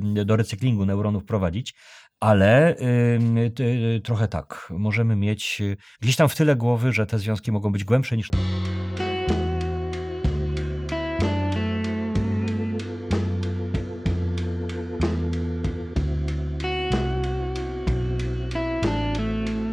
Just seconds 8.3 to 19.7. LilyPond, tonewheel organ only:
\new Staff \with { instrumentName = "Tonewheel organ" } { \time 12/8 \key d \mixolydian \tempo 4. = 63 <e' fis' c''>1. | <c' fis' bes''>8 <b f' a'>1~ <b f' a'>4. | <c' e' fis'>1. | }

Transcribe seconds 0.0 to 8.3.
do recyklingu neuronów neuronów prowadzić, ale y, trochę tak. Możemy mieć y, gdzieś tam w tyle głowy, że te związki mogą być głębsze niż